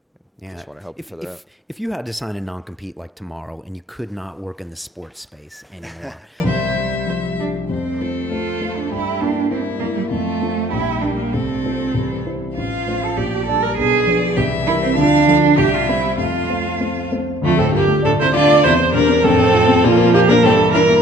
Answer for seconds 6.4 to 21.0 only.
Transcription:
<<
  \new Staff \with { instrumentName = "Viola" } { \time 2/4 \key f \major \tempo 4 = 99 c''4 c''8 d''8 | a2~ | a4 g4 | a4 g4 |
a4 e8 r8 | f2 | d4 e4 | f8 f8 g4 |
a4. r8 | \key d \minor f'16 a'16 g'8 a'16 c''16 d''8 | c''8 bes'8 a'4 | f'8 g'16 bes'16 a'8 bes'8 | }
  \new Staff \with { instrumentName = "Violin" } { \time 2/4 \key f \major e''4. r8 | c''8 a'4. | g'4 e'4 | f'4 g'4 |
a'4. r8 | f''4 d''4 | b'8 d''8 e''4 | f''8 f''8 e''4 |
f''4. r8 | \key d \minor a16 c'16 bes8 d'16 e'16 f'8 | e'8 d'8 c'4 | bes8 bes16 d'16 c'8 d'8 | }
  \new Staff \with { instrumentName = "Cello" } { \time 2/4 \key f \major g4. d'8 | c'4 f'8. d'16 | e'8 d'8 c'8 bes16 g16 | a4 e'8 d'16 bes16 |
c'4. r8 | f'8. a'16 g'8 a'16 bes'16 | gis'4 g'8 e'16 c'16 | d'4 g'16 f'16 e'8 |
f'4. r8 | \key d \minor f,16 a,16 g,8 a,16 c16 d8 | c8 bes,8 a,4 | f4 e4 | }
  \new Staff \with { instrumentName = "Grand piano" } { \time 2/4 \key f \major c,16 g16 g'16 g16 f16 g16 g'16 g16 | f,8 <a f' c''>8 <a f' c''>8 <a f' c''>8 | g,8 <bes e' bes'>8 <bes e' bes'>8 <bes e' bes'>8 | f,8 <c' f' a'>8 bes,,8 <bes d' g'>8 |
c,8 <a f' c''>8 c,8 <g e' c''>8 | a,,8 <a f' c''>8 bes,,8 <g d' d''>8 | b,,8 <f d' b'>8 c,8 <g e' bes'>8 | d,8 <f f' a'>8 c,8 <g c' c''>8 |
f,8 <a c' c''>8 <a c' c''>8 <a c' c''>8 | \key d \minor d,16 a'16 f'16 a16 d''16 a'16 f'16 a16 | e,16 c''16 g'16 c'16 f,16 c''16 f'16 c'16 | bes,16 bes'16 f'16 bes16 g,16 bes'16 e'16 bes16 | }
>>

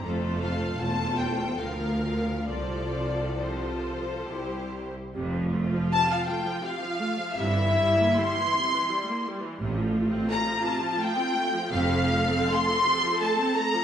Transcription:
<<
  \new Staff \with { instrumentName = "Violin section" } { \time 3/4 \key f \major \tempo 4 = 80 r8 f''8 a''8 g''8 f''4 | d''4 c''4. r8 | r4 a''16 f''16 g''8 f''4 | e''4 c'''4. r8 |
r4 bes''8 a''8 g''4 | f''4 c'''4 a''8 bes''8 | }
  \new Staff \with { instrumentName = "Violin section" } { \time 3/4 \key f \major <a' c''>4 <a' c''>4 bes'4 | <a' c''>4 <a' c''>4 <g' c''>8 r8 | r4 a''16 f''16 g''8 f''4 | e''4 c'''4. r8 |
r4 bes''8 a''8 g''4 | f''4 c'''4 a''8 bes''8 | }
  \new Staff \with { instrumentName = "Viola section" } { \clef bass \time 3/4 \key f \major << { f'4 f'4 f'4 | f'4 f'4 e'8 r8 | f'2. | e'2. |
f'2. | a'2. | } \\ { a4 a4 f4 | f4 f4 g8. r16 | c16 f16 a16 f16 c16 f16 a16 f16 c16 f16 a16 f16 | c16 e16 g16 bes16 g16 e16 c16 e16 g16 bes16 g16 e16 |
c16 f16 a16 c'16 a16 f16 c16 f16 a16 c'16 a16 f16 | c16 f16 a16 c'16 a16 f16 c16 f16 a16 c'16 a16 f16 | } >> }
  \new Staff \with { instrumentName = "Cello section" } { \clef bass \time 3/4 \key f \major f,4 e,4 d,4 | c,2 c,8 r8 | f,4 r2 | g,4 r2 |
a,4 r2 | f,4 r2 | }
  \new Staff \with { instrumentName = "Double bass section" } { \clef bass \time 3/4 \key f \major f,,4 e,,4 d,4 | c,2 c,8 r8 | f,,4 r2 | g,,4 r2 |
a,,4 r2 | f,,4 r2 | }
>>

